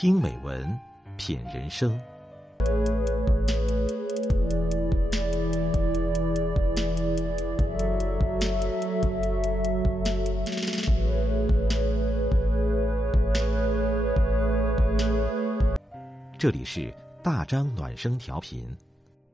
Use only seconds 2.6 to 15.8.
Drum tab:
HH |x-----------x-----------x-----------------------x-----------x-----------x-----------x---x---x---|x-----------x-----------x-----------------------x-----------x-----------x-----------x-----------|x-----------x-----------x-----------------------x-----------x-----------x-----------x-----------|x-----------x-----------x-----------------------x-----------x-----------x-----------x-----------|
SD |------------------------------------------------o-----------------------------------------------|------------------------------------------------o-----------------------------------------------|------------------------------------------------o-----------------------------------------------|------------------------------------------------o-----------------------------------------------|
BD |------------------------------------o-----------------------------------------------------------|o-----------------------------------o-----------------------------------------------o-----------|------------------------------------o-----------------------------------------------------------|o-----------------------------------o-----------------------------------------------o-----------|

HH |x-----------x-----------x-----------------------x-----------x-----------x-----------x---x---x---|------------------------------------------------------------------------------------------------|------------------------------------------------------------------------------------------------|------------------------------------------------------------------------------------------------|
SD |------------------------------------------------o-----------------------o--o--o--o--o--o--o--o--|------------------------------------------------o-----------------------------------------------|------------------------------------------------o-----------------------------------------------|------------------------------------------------o-----------------------------------------------|
BD |------------------------------------o-----------------------------------------------------------|o-----------------------------------o-----------------------------------------------o-----------|------------------------------------o-----------------------------------------------------------|o-----------------------------------o-----------------------------------------------o-----------|